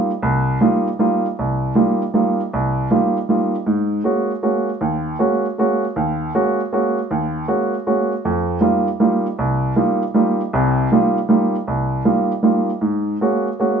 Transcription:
grand piano
Already playing: D#4 F4
0.22 C2
0.61 G3 A#3 D#4 F4
0.99 G3 A#3 D#4 F4
1.39 C2
1.75 G3 A#3 D#4 F4
2.14 G3 A#3 D#4 F4
2.53 C2
2.91 G3 A#3 D#4 F4
3.29 G3 A#3 D#4 F4
3.67 G#2
4.04 G#3 A#3 C#4 F#4
4.43 G#3 A#3 C#4 F#4
4.81 D#2
5.19 G#3 A#3 C#4 F#4
5.58 G#3 A#3 C#4 F#4
5.96 D#2
6.35 G#3 A#3 C#4 F#4
6.73 G#3 A#3 C#4 F#4
7.11 D#2
7.48 G#3 A#3 C#4 F#4
7.87 G#3 A#3 C#4 F#4
8.25 F2
8.61 G3 A#3 D#4 F4
9.00 G3 A#3 D#4 F4
9.39 C2
9.76 G3 A#3 D#4 F4
10.14 G3 A#3 D#4 F4
10.53 C2 C3
10.92 G3 A#3 D#4 F4
11.29 G3 A#3 D#4 F4
11.67 C2
12.05 G3 A#3 D#4 F4
12.43 G3 A#3 D#4 F4
12.81 G#2
13.21 G#3 A#3 C#4 F#4
13.60 G#3 A#3 C#4 F#4

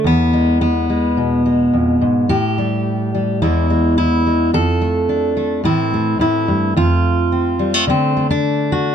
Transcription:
steel-string acoustic guitar
0.04 E2 B3
0.33 G#3
0.61 B3
0.90 G#3
1.17 B2
1.46 G#3
1.73 F2
2.01 G#2
2.29 A2 G4
2.58 G3
3.15 G3
3.42 E2 E3 G#3 B3 E4
3.70 G#3
3.98 E4
4.27 G#3
4.54 F2 A4
4.82 A3
5.09 D4
5.37 A3
5.64 A2 E3 A3 C4 E4
5.94 A3
6.19 A2 E4
6.48 G2
6.77 F2 F4
7.32 C4
7.59 G3
7.74 A3
7.87 D3 A3 C4
8.17 A3
8.31 D4
8.72 F#4

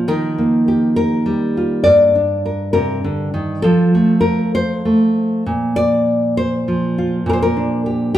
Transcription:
nylon-string guitar
Already playing: F3
0.08 D#3 A#4
0.38 A#3
0.68 G4
0.96 A#4
1.26 G3
1.57 F4
1.84 G2 D5
2.15 D4
2.46 A#4
2.73 C3 A#4
3.04 D3
3.34 D#3
3.62 F3 A4
3.95 A3
4.21 A#4
4.55 C5
4.85 A3
5.46 A#2
5.76 D5
6.37 C5
6.68 F3
6.98 F4
7.26 A#2 A#4
7.33 C5
7.42 A#4
7.57 D4
7.86 G4

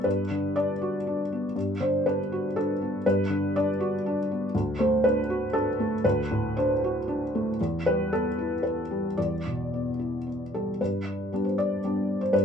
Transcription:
felt piano
Already playing: B3
0.04 G2 B4
0.31 D3
0.56 D4 D5
0.82 F#4
1.07 D4
1.32 B3
1.56 G2
1.80 D3 C5
2.06 D4 B4
2.32 F#4
2.56 D4 A4
2.82 B3
3.06 G2 B4
3.30 D3
3.56 D4 D5
3.80 F#4
4.06 D4
4.31 B3
4.55 D2
4.79 A3 C5
5.04 D4 B4
5.30 F#4
5.53 D4 A4
5.80 A3
6.04 D2 B4
6.31 A2
6.57 D4 C5
6.84 F#4
7.08 D4
7.35 A3
7.61 E2
7.86 G3 B4
8.13 B3 A4
8.39 E4
8.63 B3 B4
8.91 G3
9.17 E2 D5
9.47 B2
9.74 B3
9.99 E4
10.27 B3
10.54 G3 A4
10.81 G2 B4
11.32 G3 B3 D4
11.44 C5
11.58 D5
11.84 G3 B3 D4
12.21 C5
12.33 G2 B4

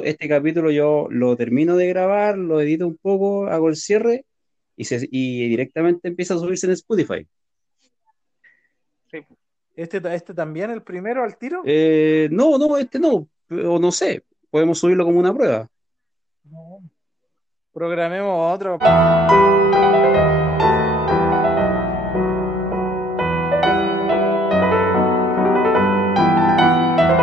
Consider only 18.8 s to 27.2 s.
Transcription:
grand piano
18.85 E2 E5
19.29 G3 G4 B4 B5
19.73 G3 G4 B4 G5
19.83 F#5
19.93 E5
20.04 C5
20.14 D#2 D#5
20.60 A3 F#4 B4 A5
21.08 E2 G3 E4 B4 G5
21.32 F#5
21.44 E5
21.57 B1 D#5
22.14 F#3 F#4 B4
22.71 F#3 F#4 B4
23.19 E2 B4
23.52 D5
23.63 G3 E4 B4 F#5
24.09 G3 E4 B4 E5
24.51 F#2 D#5
24.62 B4
24.71 A4
24.94 F#3 B3 D#4
25.37 F#3 B3 D#4
25.45 G4
25.55 B4
25.65 A4
25.75 G2 B4
26.16 E3 B3 E4 G5
26.37 A5
26.49 G5
26.58 E3 B3 E4 F#5
26.98 E2 E5
27.09 C5
27.19 B4

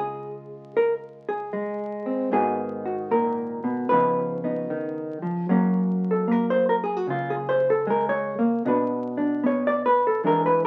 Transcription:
hollow-body jazz guitar
Already playing: C#3 G#3 F4 G#4
0.77 A#4
1.29 G#4
1.53 G#3
2.06 C4
2.31 G#2 D#3 B3 F#4 G#4
2.86 F#4
3.11 A#2 A#4
3.64 B2
3.89 C#3 F3 B3 D#4 B4
4.44 B3 D#4
4.70 D#3
5.22 F3
5.49 F#3 A#3 C#4
6.11 A4
6.28 A#3 A#4
6.50 C5
6.69 A#4
6.84 G#4
6.97 F#4
7.07 C#3 F4
7.30 G#4
7.49 C5
7.70 A4
7.87 G#3 A#4
8.09 C#5
8.39 A#3
8.65 B2 B3 D4 F#4 B4
9.17 D4
9.44 B3 C#5
9.67 D5
9.86 B4
10.07 A4
10.24 E3 G#3 D4 E4 A#4
10.46 B4

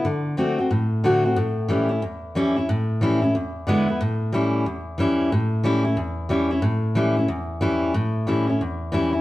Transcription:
steel-string acoustic guitar
0.05 D3
0.37 D3 A3 C4 F#4
0.58 C4 F#4
0.71 A2
1.04 D3 A3 C4 F#4
1.25 C4 F#4
1.36 A2
1.68 E3 G3 C#4 E4
1.89 C#4 E4
2.02 E2
2.35 E3 G3 C#4 E4
2.56 E4
2.69 A2
3.01 E3 G3 C#4 E4
3.22 C#4 E4
3.35 E2
3.67 D3 G#3 B3 E4
3.88 B3 E4
4.01 A2
4.32 E3 G3 C#4 E4
4.66 E2
4.98 E3 G3 C#4 E4
5.32 A2
5.63 E3 G3 C#4 E4
5.84 C#4 E4
5.97 E2
6.29 E3 G3 C#4 E4
6.51 C#4 E4
6.62 A2
6.95 E3 G3 C#4 E4
7.17 C#4 E4
7.28 E2
7.61 E3 G3 C#4 E4
7.94 A2
8.27 E3 G3 C#4 E4
8.47 C#4 E4
8.61 E2
8.92 E3 G3 C#4 E4
9.13 C#4 E4

